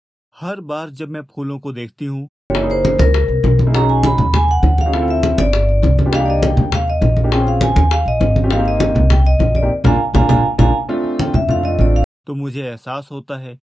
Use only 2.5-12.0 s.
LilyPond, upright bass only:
\new Staff \with { instrumentName = "Upright bass" } { \clef bass \time 4/4 \key bes \mixolydian \tempo 4 = 201 ges,,4. des,4 c,8 ces,4~ | ces,4. dis,4. d,4~ | d,4. g,,4. c,4~ | c,4. ees,4. bes,,4~ |
bes,,4. ees,4 bes,,8 aes,,4~ | aes,,4. c,4. bes,,4 | r8 bes,,8 r8 bes,,8 bes,,8 r8 bes,,8 r8 | \key f \mixolydian r4. f,4. a,,4 | }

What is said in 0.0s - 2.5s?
हर बार जब मैं फूलों को देखती हूँ